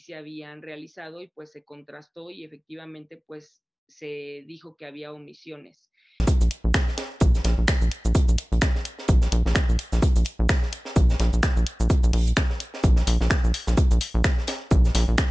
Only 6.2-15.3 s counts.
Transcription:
6.27 kick, closed hi-hat, cabasa
6.41 A#1, closed hi-hat, cabasa
6.51 closed hi-hat
6.64 A#1
6.74 finger snap, kick, snare, closed hi-hat, cabasa
6.88 snare
6.98 snare, closed hi-hat
7.20 A#1, kick, closed hi-hat, cabasa
7.35 snare, cabasa
7.44 A#1, snare, closed hi-hat
7.58 A#1
7.68 finger snap, kick, snare, closed hi-hat, cabasa
7.82 A#1, cabasa
7.91 closed hi-hat
8.05 A#1, cabasa
8.15 kick, closed hi-hat, cabasa
8.28 A#1, cabasa
8.38 closed hi-hat
8.52 A#1, closed hi-hat
8.61 finger snap, kick, snare, closed hi-hat, cabasa
8.76 snare
8.85 closed hi-hat
8.99 snare
9.08 A#1, kick, closed hi-hat, cabasa
9.22 snare, cabasa
9.32 A#1, closed hi-hat
9.46 A#1, snare
9.55 finger snap, kick, snare, closed hi-hat, cabasa
9.69 A#1, cabasa
9.79 closed hi-hat
9.93 A#1, snare, cabasa
10.02 kick, closed hi-hat, cabasa
10.16 A#1, closed hi-hat, cabasa
10.25 closed hi-hat
10.39 A#1
10.49 finger snap, kick, snare, closed hi-hat, cabasa
10.63 snare
10.72 closed hi-hat
10.85 snare
10.96 A#1, kick, closed hi-hat, cabasa
11.10 snare, cabasa
11.20 A#1, snare, closed hi-hat
11.33 A#1, cabasa
11.43 finger snap, kick, snare, closed hi-hat, cabasa
11.57 A#1, cabasa
11.66 closed hi-hat
11.80 A#1, cabasa
11.90 kick, closed hi-hat, cabasa
12.03 A#1, cabasa
12.13 A#1, closed hi-hat, open hi-hat
12.27 closed hi-hat, cabasa
12.36 finger snap, kick, snare, closed hi-hat, cabasa
12.50 snare
12.60 closed hi-hat
12.74 snare
12.84 A#1, kick, closed hi-hat, cabasa
12.96 snare, cabasa
13.07 A#1, closed hi-hat, open hi-hat
13.21 A#1, snare
13.30 finger snap, kick, snare, closed hi-hat, cabasa
13.44 A#1, cabasa
13.54 closed hi-hat, open hi-hat
13.67 A#1, snare, cabasa
13.77 kick, closed hi-hat, cabasa
13.91 A#1, closed hi-hat, cabasa
14.01 closed hi-hat, open hi-hat
14.14 A#1
14.24 finger snap, kick, snare, closed hi-hat, cabasa
14.38 snare
14.47 snare, closed hi-hat, open hi-hat
14.71 A#1, kick, closed hi-hat, cabasa
14.85 snare, cabasa
14.95 A#1, snare, closed hi-hat, open hi-hat
15.08 A#1
15.18 finger snap, kick, snare, closed hi-hat, cabasa

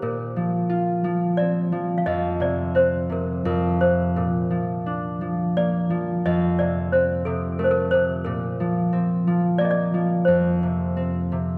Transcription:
Already playing: A#3 G4
0.02 A#2 A#4
0.36 F3
0.70 F4
1.04 F3
1.37 C4 D5
1.72 F3
1.98 F5
2.06 F2 D#5
2.40 C3 D5
2.75 C4 C5
3.10 C3 A#4
3.45 F2 A#4
3.81 C3 C5
4.16 A#2 A#4
4.50 F3
4.86 D4
5.21 F3
5.57 A#3 D5
5.90 F3
6.26 F2 D#5
6.59 C3 D5
6.92 C4 C5
7.25 C3 A4
7.59 A3 A#4
7.64 C5
7.71 A#4
7.91 C3 C5
8.25 A#2 A#4
8.60 F3
8.93 C4
9.27 F3
9.58 A#3 D5
9.65 D#5
9.71 D5
9.94 F3
10.25 F2 C5
10.63 C3
10.97 C4
11.32 C3

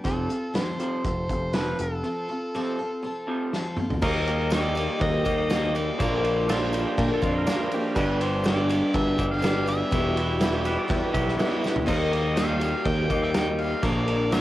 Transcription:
0.04 F1 F2 C3 F3 C4 F4 A4, kick, closed hi-hat
0.29 F2 C3 C4 F4 A4, closed hi-hat
0.54 F2 C3 F3 C4 F4 A4 C5, snare, closed hi-hat
0.78 F2 C3 F3 C4 F4 A4, closed hi-hat
1.04 F1 F2 C3 F3 C4 F4 A4 C5, kick, closed hi-hat
1.29 F1 F2 C3, kick, closed hi-hat
1.53 F2 C3 F3 C4 F4 A4 B4, snare, closed hi-hat
1.79 F1 F2 C3 C4 F4 A4, closed hi-hat
2.03 F2 C3 F3 C4 F4 A4
2.28 F2 C3 C4 F4 A4
2.54 F2 C3 F3 C4 F4 A4
2.78 F2 C3 C4 F4 A4
3.03 F2 C3 F3 C4 F4 A4
3.27 F2 C3 F3
3.53 F2 C3 F3 C4 F4 A4, snare
3.76 F2 C3 C4 F4 A4, mid tom
3.90 floor tom
4.01 D#2 D#3 G3 A#3 D#4 G4 A#4 D#5, kick, crash, tambourine
4.26 A#3 D#4 G4, ride, tambourine
4.50 D#3 G3 A#3 D#4 G4 A#4 D5 G5, snare, ride, tambourine
4.54 D#4 A#4
4.75 A#3 D#4 G4 A#4, ride, tambourine
4.99 D#2 D#3 G3 A#3 D#4 G4 A#4 C5 D#5, kick, ride
5.24 D#2 A#3 D#4 G4, kick, ride, tambourine
5.37 D#5
5.49 D#3 G3 A#3 D#4 G4 A#4 D#5, snare, ride, tambourine
5.53 A#4
5.75 A#3 D#4 A#4 D5, ride, tambourine
5.97 A#1 A#2 D3 F3 A#3 D4 F4 A#4 D5, kick, ride, tambourine
6.01 F3 A#3 D4 A#4
6.23 A#3 D4 F4, ride, tambourine
6.47 A#2 F3 A#3 D4 F4 A4 A#4 D5, snare, ride, tambourine
6.51 A#3 D4 A#4
6.62 G4
6.72 A#3 D4 F4, ride, tambourine
6.87 G4
6.98 A#2 D3 F3 A#3 D4 F4 A#4 D5, kick, ride
7.14 A4
7.22 F2 A#3 D4 F4, kick, ride, tambourine
7.38 A#4
7.46 F3 A#3 D4 F4 A#4 D5, snare, ride, tambourine
7.72 F3 A#3 D4 G4 A#4, ride, tambourine
7.95 G1 G2 D3 G3 B3 D4 D#4 G4 B4 D5, kick, tambourine, crash
8.20 G3 B3 D4 G4 C5, ride, tambourine
8.44 G2 D3 G3 B3 D4 G4 B4 D5, snare, ride, tambourine
8.69 G3 B3 D4 G4 B4, ride, tambourine
8.94 G1 G2 D3 G3 B3 D4 G4 B4 D5 E5, kick, ride
9.17 G1 G3 B3 D4 G4, kick, ride, tambourine
9.31 F5, snare
9.41 G3 B3 D4 G4 B4 F5, snare, ride, tambourine
9.66 G3 B3 D4 B4 E5, ride, tambourine
9.91 E1 E2 B2 E3 G3 B3 E4 G4 B4 E5, kick, ride, tambourine
10.16 E3 G3 E4 G4, ride, tambourine
10.39 E2 B2 E3 G3 B3 E4 G4 B4 E5, snare, ride, tambourine
10.53 G4
10.64 E3 G3 B3 E4 G4 B4, ride, tambourine
10.79 D5
10.88 E2 E3 G3 B3 E4 G4 B4 G5, kick, ride, tambourine
11.12 B1 E3 G3 E4 G4 E5, kick, ride, tambourine
11.28 snare
11.37 E3 G3 B3 E4 G4 B4 E5, snare, ride, tambourine
11.62 B3 E4 G4, snare, tambourine
11.76 floor tom
11.86 D#2 D#3 G3 A#3 D#4 G4 A#4 C5 D#5, kick, crash, tambourine
12.11 A#3 D#4 G4, ride, tambourine
12.35 D#3 G3 A#3 D#4 G4 A#4 D#5, snare, ride, tambourine
12.39 F5
12.59 A#3 D#4 G4, ride, tambourine
12.85 D#2 D#3 G3 A#3 D#4 G4 A#4 D#5 G5, kick, ride
13.10 D#2 A#3 D#4 G4, kick, ride, tambourine
13.23 D5 E5 G5
13.33 G3 A#3 D#4 G4 A#4 D#5, snare, ride, tambourine
13.59 A#3 D#4 G4 F5, ride, tambourine
13.82 A#1 A#2 D3 F3 A#3 D4 F4 A#4 D5, kick, ride, tambourine
14.07 F3 A#3 D4 A#4, ride, tambourine
14.30 A#2 D3 F3 A#3 D4 F4 A#4 C5 E5, snare, ride, tambourine

